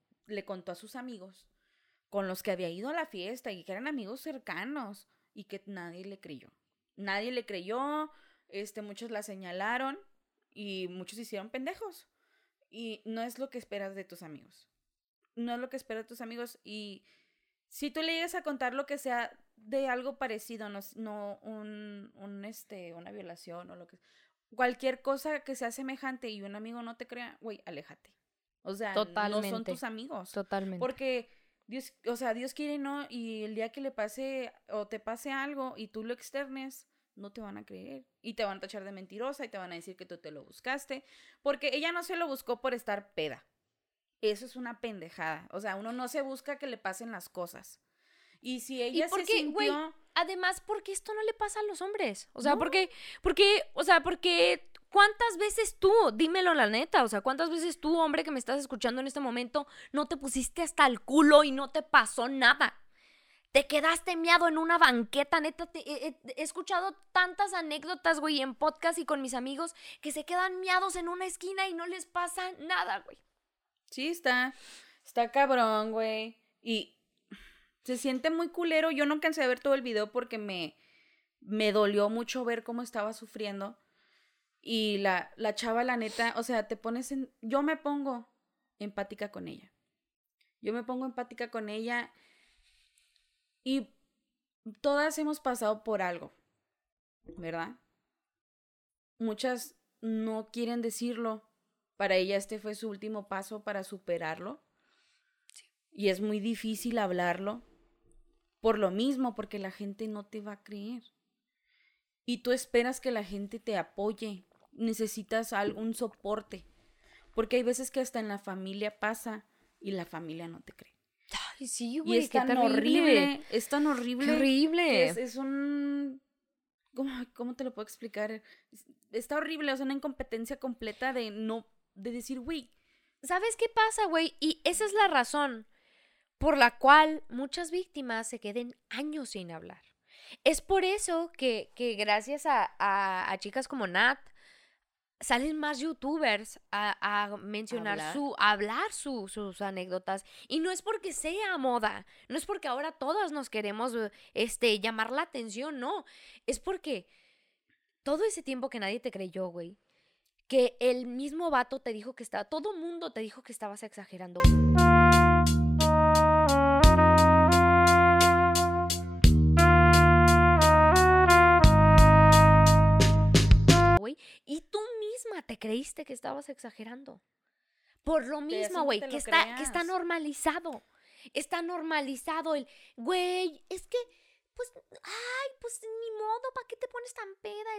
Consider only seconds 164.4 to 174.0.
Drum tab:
HH |x-x-x-x-x-x-x-|x-x-x-x-x-x-x-|x-x-x-x-x-x-x-|x-x-x-x-------|
SD |--------------|--------------|--------------|--------o-o-o-|
BD |o-------------|o-------------|o-------------|o-o--------o--|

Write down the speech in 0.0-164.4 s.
le contó a sus amigos con los que había ido a la fiesta y que eran amigos cercanos y que nadie le creyó. Nadie le creyó, este, muchos la señalaron y muchos hicieron pendejos. Y no es lo que esperas de tus amigos. No es lo que esperas de tus amigos y si tú le llegas a contar lo que sea de algo parecido, no, no un, un, este, una violación o lo que cualquier cosa que sea semejante y un amigo no te crea, güey, aléjate. O sea, no son Totalmente. tus amigos. Totalmente. Porque Dios, o sea, Dios quiere no, y el día que le pase o te pase algo y tú lo externes, no te van a creer. Y te van a tachar de mentirosa y te van a decir que tú te lo buscaste. Porque ella no se lo buscó por estar peda. Eso es una pendejada. O sea, uno no se busca que le pasen las cosas. Y si ella por se qué, güey? sintió... Además, ¿por qué esto no le pasa a los hombres? O sea, porque, porque, o sea, porque, ¿cuántas veces tú, dímelo la neta, o sea, cuántas veces tú, hombre que me estás escuchando en este momento, no te pusiste hasta el culo y no te pasó nada? Te quedaste miado en una banqueta, neta. te- he, escuchado tantas anécdotas, güey, en podcast y con mis amigos que se quedan miados en una esquina y no les pasa nada, güey. Sí, está, está cabrón, güey. Y se siente muy culero. Yo no alcancé a ver todo el video porque me, me dolió mucho ver cómo estaba sufriendo. Y la, la chava, la neta, o sea, te pones en... Yo me pongo empática con ella. Yo me pongo empática con ella y todas hemos pasado por algo, ¿verdad? Muchas no quieren decirlo. Para ella este fue su último paso para superarlo. Y es muy difícil hablarlo por lo mismo, porque la gente no te va a creer. Y tú esperas que la gente te apoye. Necesitas algún soporte. Porque hay veces que hasta en la familia pasa y la familia no te cree. Ay, sí, Y güey, es tan horrible. Es tan horrible. Qué horrible. Es, es un. ¿cómo, ¿Cómo te lo puedo explicar? Es- Está horrible, o sea, una incompetencia completa de no. de decir, güey, ¿Sabes qué pasa, güey? Y esa es la razón por la cual muchas víctimas se queden años sin hablar. Es por eso que, que gracias a, a- a chicas como Nat salen más youtubers a, a mencionar Hablar. su, a hablar su- sus anécdotas. Y no es porque sea moda, no es porque ahora todas nos queremos eh, este, llamar la atención, no. Es porque todo ese tiempo que nadie te creyó, güey, que el mismo vato te dijo que estaba, todo mundo te dijo que estabas exagerando,